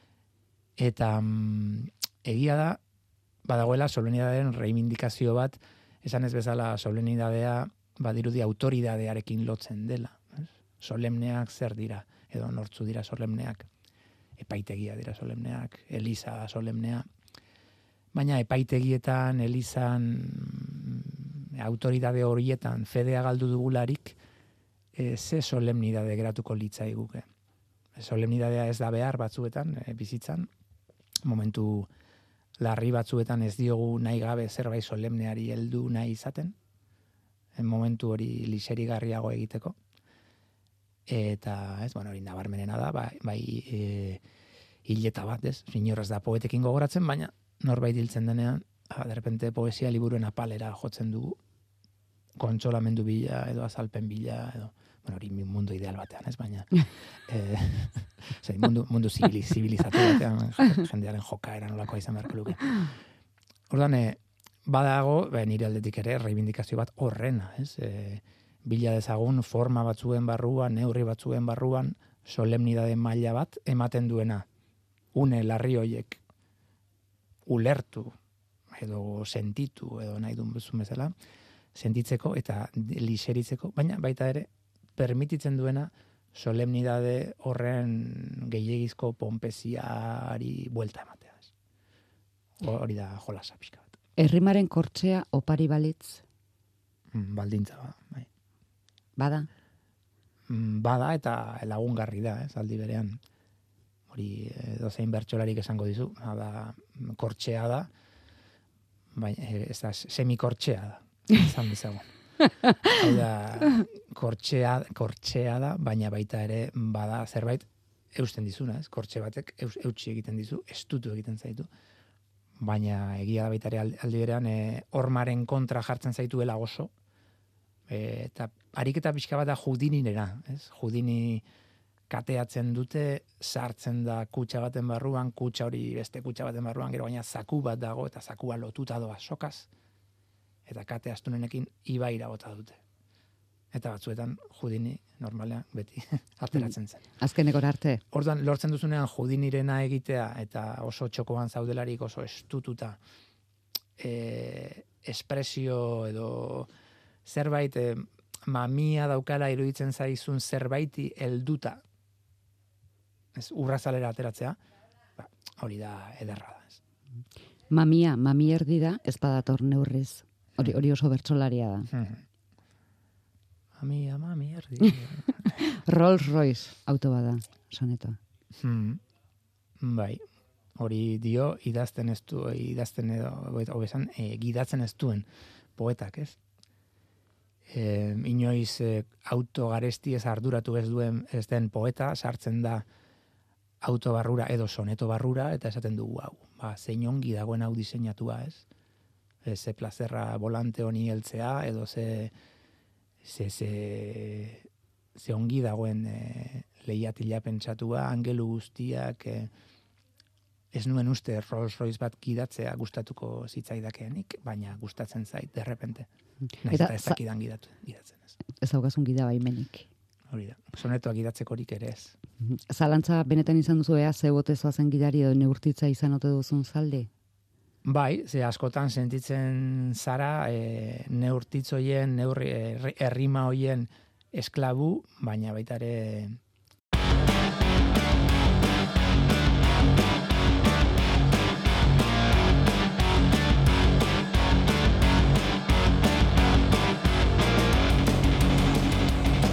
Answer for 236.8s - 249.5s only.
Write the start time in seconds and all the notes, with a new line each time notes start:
236.93 F#1 F#2 C#3 F#3, kick, crash
237.10 F#1 F#2 C#3, kick
237.27 G1 G2 D3 G3, snare, crash
237.43 muted distorted electric guitar stroke, muted picked electric bass stroke, muted overdriven electric guitar stroke
237.60 F#1 F#2 C#3 F#3, kick, crash
237.78 F#1 F#2 C#3, kick
237.95 D2 D3 A3 D4, snare, crash
238.11 F#1 F#2 C#3, kick
238.28 F#1 F#2 C#3 F#3, kick, crash
238.45 F#1 F#2 C#3, kick
238.62 G1 G2 D3 G3, snare, crash
238.79 muted picked electric bass stroke, muted overdriven electric guitar stroke, muted distorted electric guitar stroke
238.96 F#1 F#2 C#3 F#3, kick, crash
239.11 F#1 F#2 C#3, kick
239.29 D2 D3 A3 D4, snare, crash
239.45 F#1 F#2 C#3, kick
239.62 F#1 F#2 C#3 F#3, kick, crash
239.80 F#1 F#2 C#3, kick
239.96 G1 G2 D3 G3, snare, crash
240.13 muted picked electric bass stroke, muted distorted electric guitar stroke, muted overdriven electric guitar stroke
240.30 F#1 F#2 C#3 F#3, kick, crash
240.47 F#1 F#2 C#3, kick
240.64 D2 D3 A3 D4, snare, crash
240.81 F#1 F#2 C#3, kick
240.97 F#1 F#2 C#3 F#3, kick, crash
241.14 F#1 F#2 C#3, kick
241.32 G1 G2 D3 G3, snare, crash
241.48 muted distorted electric guitar stroke, muted picked electric bass stroke, muted overdriven electric guitar stroke
241.66 F#1 F#2 C#3 F#3, kick, crash
241.82 F#1 F#2 C#3, kick
241.98 A#1 A#2 F3 A#3, snare, crash
242.31 F#1 F#2 C#3 F#3, kick, crash
242.48 F#1 F#2 C#3, kick
242.65 G1 G2 D3 G3, snare, crash
242.81 muted distorted electric guitar stroke, muted picked electric bass stroke, muted overdriven electric guitar stroke
242.99 F#1 F#2 C#3 F#3, kick, crash
243.16 F#1 F#2 C#3, kick
243.32 D2 D3 A3 D4, snare, crash
243.50 F#1 F#2 C#3, kick
243.66 F#1 F#2 C#3 F#3, kick, crash
243.84 F#1 F#2 C#3, kick
244.00 G1 G2 D3 G3, snare, crash
244.17 muted overdriven electric guitar stroke, muted picked electric bass stroke, muted distorted electric guitar stroke
244.34 F#1 F#2 C#3 F#3, kick, crash
244.51 F#1 F#2 C#3, kick
244.68 D2 D3 A3 D4, snare, crash
244.85 F#1 F#2 C#3, kick
245.02 F#1 F#2 C#3 F#3, kick, crash
245.18 F#1 F#2 C#3, kick
245.35 G1 G2 D3 G3, snare, crash
245.52 muted distorted electric guitar stroke, muted picked electric bass stroke, muted overdriven electric guitar stroke
245.68 F#1 F#2 C#3 F#3, kick, crash
245.86 F#1 F#2 C#3, kick
246.02 D2 D3 A3 D4, snare, crash
246.19 F#1 F#2 C#3, kick
246.36 F#1 F#2 C#3 F#3, kick, crash
246.54 F#1 F#2 C#3, kick
246.70 G1 G2 D3 G3, snare, crash
246.87 muted picked electric bass stroke, muted distorted electric guitar stroke, muted overdriven electric guitar stroke
247.04 F#1 F#2 C#3 F#3, kick, crash
247.22 F#1 F#2 C#3, kick
247.38 A#1 A#2 F3 A#3, snare
247.57 snare
247.72 F#1 F#2 C#3 F#3, kick, ride
247.89 F#1 F#2 C#3, kick, ride
247.98 F#2 C#3
248.07 F#1 F#2 C#3, snare, ride
248.23 F#1 F#2 C#3, kick, ride
248.33 F#2 C#3
248.40 F#1 F#2 C#3, kick, ride
248.50 F#2 C#3
248.57 F#1 F#2 C#3, ride
248.67 F#2 C#3
248.74 F#1 F#2 C#3, snare, ride
248.84 F#2 C#3
248.91 F#1 F#2 C#3, ride
249.00 F#2 C#3
249.08 F#1 F#2 C#3, kick, ride
249.25 F#1 F#2 C#3, kick, ride
249.35 F#2 C#3
249.42 F#1 F#2 C#3, snare, ride